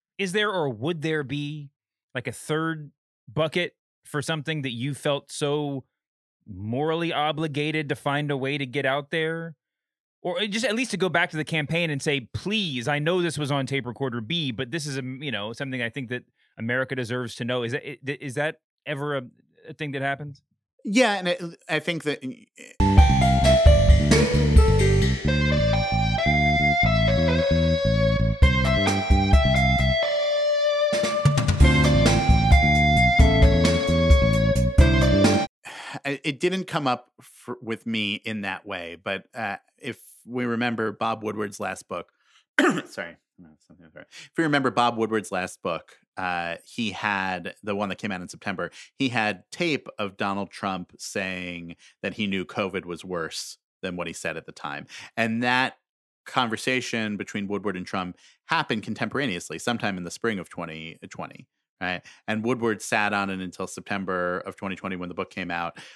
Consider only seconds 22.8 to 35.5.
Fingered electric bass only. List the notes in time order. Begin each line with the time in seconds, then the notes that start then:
Already playing: G2
23.09 C2
23.42 C2
23.66 G1
24.00 D2
24.34 D2
24.68 G1
25.01 C2
25.25 D2
25.58 A1
25.92 A1
26.26 D2
26.60 D2
26.83 A1
27.17 E2
27.51 E2
27.85 A1
28.19 A1
28.42 C2
28.77 G2
29.10 G2
29.45 C2
29.79 C2
31.61 D2
31.95 A1
32.29 A1
32.63 D2
32.96 B1
33.19 A1
33.54 E2
33.88 E2
34.22 A1
34.55 B1
34.79 C2
35.13 G2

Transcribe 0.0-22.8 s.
is there or would there be like a third bucket for something that you felt so morally obligated to find a way to get out there? Or just at least to go back to the campaign and say, please, I know this was on tape recorder B, but this is a you know something I think that America deserves to know. Is that is that ever a, a thing that happens? Yeah, and I think that